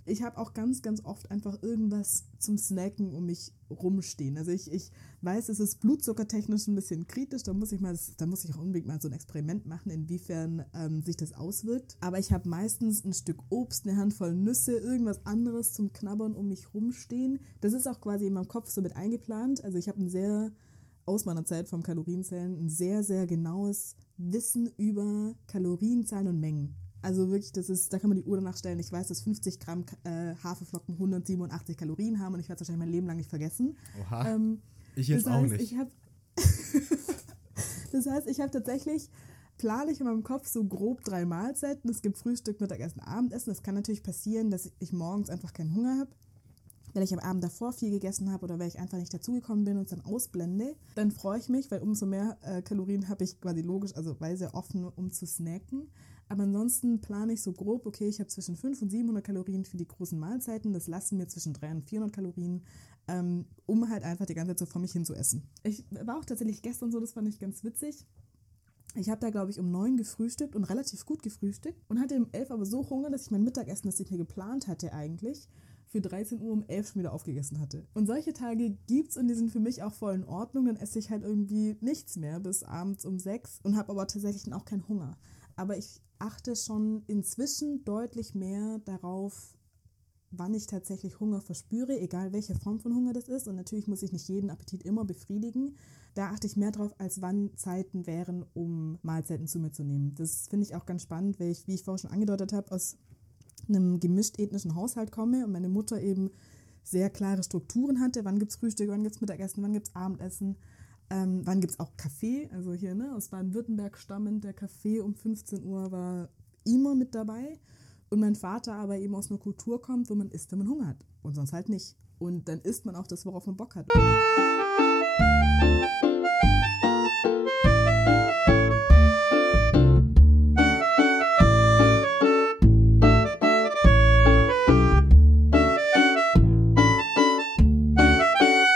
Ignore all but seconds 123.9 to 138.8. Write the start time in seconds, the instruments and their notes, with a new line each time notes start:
123.95 upright bass A1, accordion A4
124.37 five-string banjo C#4 E4 G4 A4
124.58 accordion G4
124.78 five-string banjo C#4 E4 G4 A4, accordion A4
125.01 accordion E5
125.19 upright bass D2, accordion F5
125.41 accordion G5
125.59 five-string banjo C4 D4 F4 A4, accordion A5
125.82 accordion G5
126.02 five-string banjo C4 D4 F4 A4
126.24 accordion F5
126.41 upright bass G1, accordion G5
126.63 accordion A5
126.82 five-string banjo A#3 F4 G4 A4, accordion A#5
127.04 accordion A5
127.24 five-string banjo A#3 F4 G4 A4
127.46 accordion C5
127.64 upright bass A1, accordion D5
127.87 accordion E5
128.06 five-string banjo D4 E4 G4 A4, accordion F5
128.27 accordion E5
128.47 upright bass A1, five-string banjo C#4 E4 G4 A4, accordion C#5
128.70 accordion C#5
128.89 upright bass D2, accordion D5
129.31 five-string banjo C4 D4 F4 A4
129.53 upright bass A1
129.73 upright bass C2, five-string banjo C4 D4 F4 A4
129.96 upright bass D2
130.16 upright bass D2
130.57 five-string banjo C#4 D4 F#4 A4, accordion F#5
130.81 accordion E5
130.98 five-string banjo C#4 D4 F#4 A4, accordion F#5
131.20 accordion E5
131.38 upright bass A1, accordion D5
131.79 five-string banjo C#4 D4 F#4 A4
132.03 accordion C#5
132.21 five-string banjo C#4 D4 F#4 A4, accordion A4
132.62 upright bass A1
133.02 five-string banjo A3 D4 F#4 A4, accordion E5
133.25 accordion D5
133.41 five-string banjo A3 D4 F#4 A4, accordion E5
133.65 accordion D5
133.69 accordion D5
133.75 accordion D5
133.84 upright bass A1, accordion C#5
134.25 five-string banjo C#4 E4 G4 A4
134.48 accordion B4
134.67 upright bass B1, five-string banjo C#4 E4 G4 A4, accordion G4
134.92 upright bass C#2
135.11 upright bass D2
135.53 five-string banjo C#4 D4 F#4 A4, accordion E5
135.77 accordion D5
135.93 five-string banjo C#4 D4 F#4 A4, accordion F#5
136.16 accordion E5
136.35 upright bass A1
136.77 five-string banjo C#4 D4 F#4 A4, accordion B5
136.98 accordion A5
137.16 five-string banjo C#4 D4 F#4 A4, accordion B5
137.38 accordion A5
137.58 upright bass D2
137.97 five-string banjo C#4 D4 F#4 A4, accordion F#5
138.20 accordion E5
138.35 accordion G5
138.40 five-string banjo C#4 D4 F#4 A4, accordion F#5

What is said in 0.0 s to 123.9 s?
Ich habe auch ganz, ganz oft einfach irgendwas zum Snacken um mich rumstehen. Also ich, ich weiß, es ist blutzuckertechnisch ein bisschen kritisch, da muss ich mal, da muss ich auch unbedingt mal so ein Experiment machen, inwiefern ähm, sich das auswirkt. Aber ich habe meistens ein Stück Obst, eine Handvoll Nüsse, irgendwas anderes zum Knabbern um mich rumstehen. Das ist auch quasi in meinem Kopf so mit eingeplant. Also ich habe ein sehr aus meiner Zeit vom Kalorienzählen ein sehr, sehr genaues Wissen über Kalorienzahlen und Mengen. Also wirklich, das ist, da kann man die Uhr danach stellen. Ich weiß, dass 50 Gramm äh, Haferflocken 187 Kalorien haben und ich werde es wahrscheinlich mein Leben lang nicht vergessen. Oha. Ähm, ich jetzt das heißt, auch nicht. Ich hab, das heißt, ich habe tatsächlich plane ich in meinem Kopf so grob drei Mahlzeiten. Es gibt Frühstück, Mittagessen, Abendessen. Es kann natürlich passieren, dass ich morgens einfach keinen Hunger habe weil ich am Abend davor viel gegessen habe oder weil ich einfach nicht dazugekommen bin und es dann ausblende, dann freue ich mich, weil umso mehr äh, Kalorien habe ich quasi logisch, also weil sehr offen, um zu snacken. Aber ansonsten plane ich so grob, okay, ich habe zwischen 500 und 700 Kalorien für die großen Mahlzeiten. Das lassen mir zwischen 300 und 400 Kalorien, ähm, um halt einfach die ganze Zeit so vor mich hin zu essen. Ich war auch tatsächlich gestern so, das fand ich ganz witzig. Ich habe da, glaube ich, um neun gefrühstückt und relativ gut gefrühstückt und hatte um elf aber so Hunger, dass ich mein Mittagessen, das ich mir geplant hatte eigentlich, für 13 Uhr um 11 schon wieder aufgegessen hatte. Und solche Tage gibt's und die sind für mich auch voll in Ordnung. Dann esse ich halt irgendwie nichts mehr bis abends um 6 und habe aber tatsächlich auch keinen Hunger. Aber ich achte schon inzwischen deutlich mehr darauf, wann ich tatsächlich Hunger verspüre, egal welche Form von Hunger das ist. Und natürlich muss ich nicht jeden Appetit immer befriedigen. Da achte ich mehr drauf, als wann Zeiten wären, um Mahlzeiten zu mir zu nehmen. Das finde ich auch ganz spannend, weil ich, wie ich vorher schon angedeutet habe, aus einem gemischt ethnischen Haushalt komme und meine Mutter eben sehr klare Strukturen hatte. Wann gibt es Frühstück, wann gibt es Mittagessen, wann gibt es Abendessen, ähm, wann gibt es auch Kaffee. Also hier ne, aus Baden-Württemberg stammend, der Kaffee um 15 Uhr war immer mit dabei. Und mein Vater aber eben aus einer Kultur kommt, wo man isst, wenn man Hunger hat. Und sonst halt nicht. Und dann isst man auch das, worauf man Bock hat.